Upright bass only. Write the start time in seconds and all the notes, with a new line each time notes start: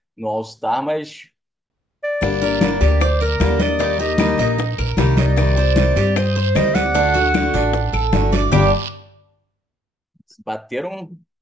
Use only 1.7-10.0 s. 2.22 G1
2.81 D2
3.40 D#2
4.38 A#1
4.78 A#1
4.98 C2
5.96 G2
6.55 D2
7.54 A1
7.93 A1
8.13 G1
8.52 G1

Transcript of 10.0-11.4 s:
bateram,